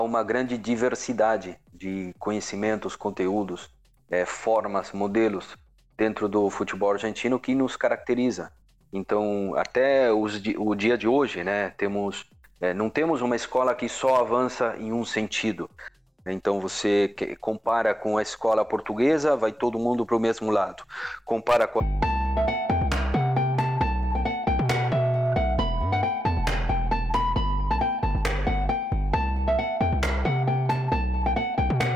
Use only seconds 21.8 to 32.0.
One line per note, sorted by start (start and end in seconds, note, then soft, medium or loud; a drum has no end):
21.80 22.02 G1 loud
21.80 22.00 G5 medium
21.80 cajon slap soft
22.02 22.46 C2 loud
22.02 22.35 A5 loud
22.02 cajon slap soft
22.25 cajon slap soft
22.37 22.45 E5 medium
22.47 22.65 F#5 medium
22.47 cajon slap soft
22.69 22.81 E2 loud
22.69 22.86 G5 medium
22.81 23.13 C2 loud
22.92 cajon slap loud
23.14 23.78 C3 loud
23.14 23.31 F#5 medium
23.14 cajon slap soft
23.36 23.53 G5 medium
23.36 cajon slap soft
23.58 23.75 A5 medium
23.58 cajon slap medium
23.81 24.23 B1 loud
23.81 24.13 A5 loud
23.81 cajon slap soft
24.03 cajon slap soft
24.10 cajon slap soft
24.15 24.23 G5 medium
24.15 cajon slap soft
24.25 24.42 F#5 medium
24.25 cajon slap soft
24.47 24.59 B1 loud
24.47 24.64 G5 medium
24.47 cajon slap soft
24.59 24.90 B2 loud
24.69 24.86 F#5 medium
24.69 cajon slap loud
24.92 25.34 B2 loud
24.92 25.34 E5 medium
25.14 cajon slap soft
25.26 cajon slap soft
25.36 25.58 B1 loud
25.36 25.53 F#5 medium
25.36 cajon slap soft
25.58 25.82 E1 loud
25.58 25.91 B5 loud
25.58 cajon slap soft
25.81 26.02 G2 loud
25.81 cajon slap soft
25.92 26.00 F#5 medium
26.03 26.20 G5 medium
26.03 cajon slap soft
26.25 26.36 E2 loud
26.25 26.42 A5 medium
26.37 26.68 E1 loud
26.47 cajon slap loud
26.69 27.34 E1 loud
26.69 26.86 G5 medium
26.69 cajon slap soft
26.91 27.08 A5 medium
26.91 cajon slap soft
27.14 27.31 B5 medium
27.14 cajon slap medium
27.36 27.72 G1 loud
27.36 27.68 B5 loud
27.36 cajon slap soft
27.70 27.80 B1 loud
27.70 27.78 A5 medium
27.81 27.98 G5 medium
27.81 cajon slap soft
28.03 28.14 G1 loud
28.03 28.20 A5 medium
28.03 cajon slap soft
28.10 cajon slap soft
28.15 28.46 G1 loud
28.15 cajon slap soft
28.25 cajon slap loud
28.33 cajon slap soft
28.40 cajon slap soft
28.47 28.69 G1 loud
28.47 28.64 F#5 medium
28.69 29.11 G5 medium
28.69 cajon slap soft
28.92 29.13 G1 loud
28.92 cajon slap soft
29.13 29.57 C2 loud
29.13 29.46 A5 loud
29.13 cajon slap medium
29.36 cajon slap soft
29.48 29.56 E5 medium
29.59 29.75 F#5 medium
29.59 cajon slap soft
29.81 29.92 E2 loud
29.81 29.98 G5 medium
29.92 30.24 C2 loud
30.03 cajon slap loud
30.25 30.89 C3 loud
30.25 30.42 F#5 medium
30.25 cajon slap soft
30.47 30.64 G5 medium
30.47 cajon slap soft
30.69 30.86 A5 medium
30.69 cajon slap medium
30.92 31.34 B1 loud
30.92 31.24 A5 loud
30.92 cajon slap soft
31.14 cajon slap soft
31.21 cajon slap soft
31.26 31.34 G5 medium
31.26 cajon slap soft
31.36 31.53 F#5 medium
31.36 cajon slap soft
31.58 31.70 B1 loud
31.58 31.75 G5 medium
31.58 cajon slap soft
31.70 31.95 B2 loud
31.80 31.95 F#5 medium
31.80 cajon slap loud